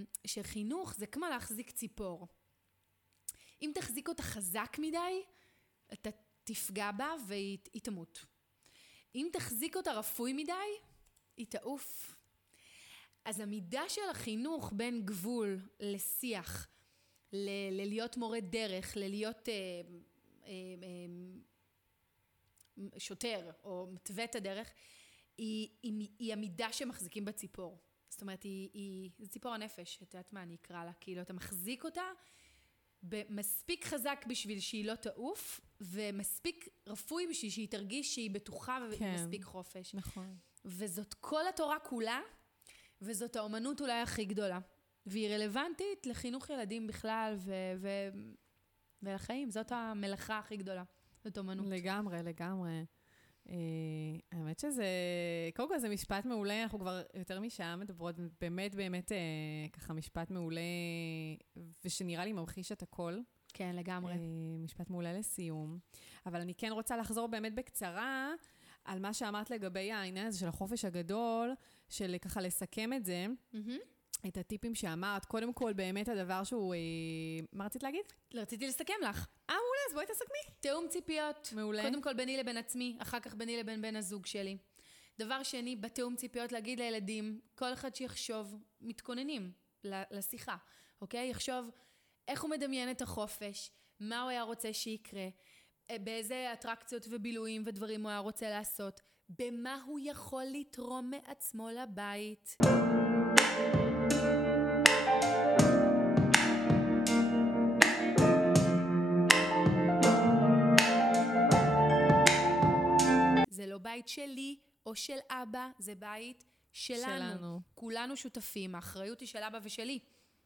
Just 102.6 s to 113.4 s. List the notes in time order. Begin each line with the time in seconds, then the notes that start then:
Already playing: D3 F4 A4
102.60 A#1 A#2 A3 A#3 D4, kick, closed hi-hat
102.66 C5
103.37 D4 A4 C5, finger snap, closed hi-hat
103.74 D2, kick
104.10 D4, closed hi-hat
104.85 D4 A4 C5 A5, finger snap, closed hi-hat
105.07 G5
105.22 A#2 F5, closed hi-hat
105.44 D5
105.56 C2 C3 A#3 D#4, kick, closed hi-hat
105.60 F4 D5
105.96 A#1
106.17 C2, kick
106.33 A#3 D#4 F4, finger snap, closed hi-hat
106.70 C2, kick
107.07 A#3, closed hi-hat
107.81 A#3 D#4 F4, finger snap, closed hi-hat
108.16 F1 F3 C4 A4, kick, closed hi-hat
108.22 D#5
108.55 F1 F3, kick, closed hi-hat
109.29 C2 D#4 A4 C5 C6, finger snap, closed hi-hat
109.51 F1 A5
109.66 A#1, kick
109.88 F5
110.01 A#2 A3 A#3 C5, closed hi-hat
110.07 F5
110.25 D3
110.42 D#5
110.77 D4 A4 C5 F5 A5, finger snap, closed hi-hat
110.99 G5
111.14 closed hi-hat
111.36 F5
111.49 D2 D3 F3 A3 C4 D4 A4 C5, kick, closed hi-hat
111.53 F5 A5
111.89 D#2 D5
112.10 D2, kick
112.26 F4, finger snap, closed hi-hat
112.47 D#2
112.62 D2, kick
112.99 C4 A5, closed hi-hat
113.37 A4 G5